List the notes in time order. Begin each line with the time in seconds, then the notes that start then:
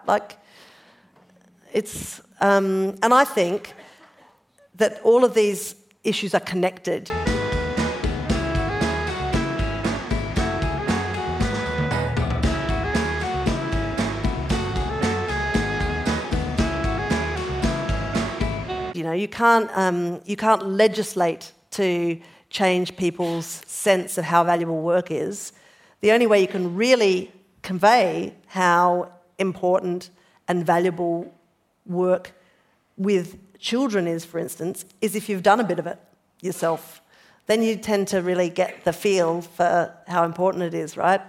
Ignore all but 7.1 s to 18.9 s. Already playing: G#4 A4
7.12 E2
7.26 G#2 D#3 G#3 B3 D#4 G4 B4, kick, snare, ride, tambourine
7.34 G#4
7.52 D#2, kick, ride, tambourine
7.77 D#2 B3 C#4 D#4 G#4 B4, snare, ride, tambourine
8.03 D#2 D#3 G#3 B3 D#4 G#4, kick, ride, tambourine
8.17 D2
8.24 D#4
8.29 C#2 E3 G#3 C#4 E4 G#4, kick, snare, ride, tambourine
8.55 G#1 F#4, kick, ride, tambourine
8.70 G#4
8.80 D#2 C#4 E4 G#4 C#5, snare, ride, tambourine
9.07 F#4, snare, ride, tambourine
9.19 C#2
9.32 C#3 E3 G#3 C#4 E4 G#4, kick, snare, ride, tambourine
9.59 G#1 C#4, kick, ride, tambourine
9.84 C#4 E4 G#4 C#5, snare, ride, tambourine
10.10 G#1 E3 G#3 C#4 E4 G#4, kick, ride, tambourine
10.36 F#1 F#3 A3 C#4 E4 F#4 G#4, kick, snare, ride, tambourine
10.44 A4
10.62 C#2 G#4, kick, ride, tambourine
10.79 G#4
10.87 F#2 C#4 F#4 A4 C#5, snare, ride, tambourine
11.14 F#4 G#4, ride, tambourine
11.27 E2
11.40 G#2 D#3 G#3 B3 D#4 G#4 B4, kick, snare, tambourine
11.53 snare
11.66 D#2, tambourine
11.78 high tom
11.91 D#2 B3 C#4 D#4 G#4 B4, mid tom, tambourine
12.16 B1 D#3 G#3 B3 D#4 G#4, floor tom, tambourine
12.30 floor tom
12.43 C#2 E3 G#3 C#4 E4 G#4, kick, snare, tambourine, crash
12.69 G#1 F#4, kick, ride, tambourine
12.84 G#4
12.93 D#2 C#4 E4 G#4 C#5, snare, ride, tambourine
13.20 F#4, snare, ride, tambourine
13.34 C#2
13.45 C#3 E3 G#3 C#4 E4 G#4, kick, snare, ride, tambourine
13.72 G#1 C#4, kick, ride, tambourine
13.97 G#1 C#4 E4 G#4 C#5, snare, ride, tambourine
14.24 E3 G#3 C#4 E4 F#4, kick, ride, tambourine
14.37 C#2
14.49 F#1 F#3 A3 C#4 F#4 A4, kick, snare, ride, tambourine
14.76 C#2 G#4, kick, ride, tambourine
14.90 A4
15.01 F#2 C#4 F#4 A4 C#5, snare, ride, tambourine
15.28 C#2 G#4, snare, ride, tambourine
15.54 G#1 D#3 G#3 B3 D#4 G#4, kick, snare, ride, tambourine
15.80 D#2, kick, ride, tambourine
16.05 D#2 B3 C#4 D#4 G#4 B4, snare, ride, tambourine
16.31 D#2 D#3 G#3 B3 D#4 B4, kick, ride, tambourine
16.46 D2
16.57 C#2 E3 G#3 C#4 E4 G#4, kick, snare, ride, tambourine
16.83 G#1 F#4, kick, ride, tambourine
16.98 G#4
17.10 D#2 C#4 E4 G#4 C#5, snare, ride, tambourine
17.36 F#4, snare, ride, tambourine
17.49 C#2
17.62 C#3 E3 G#3 C#4 E4 B4, kick, snare, ride, tambourine
17.88 G#1 C#4, kick, ride, tambourine
18.14 C#4 E4 G#4 C#5, snare, ride, tambourine
18.40 G#1 E3 G#3 C#4 E4 G#4, kick, ride, tambourine
18.68 F#4